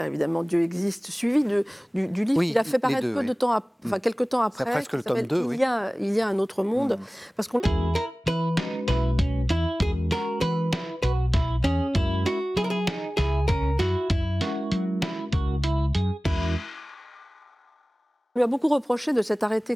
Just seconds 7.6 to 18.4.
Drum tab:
CC |-------|-------|-------|-------|
HH |xxxxxxx|xxxxxxx|xxxxxxx|xxxxxxx|
SD |---oo--|-o-o-o-|---oo-o|-o-o---|
BD |o----o-|o----o-|o----o-|o---o--|

CC |x------|
HH |-------|
SD |-------|
BD |o------|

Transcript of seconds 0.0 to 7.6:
évidemment, Dieu existe, suivi de, du, livre qu'il a fait paraître peu de temps, enfin mm. quelques temps après. presque le tome 2, il, y a, il y a un autre monde, mm. parce qu'on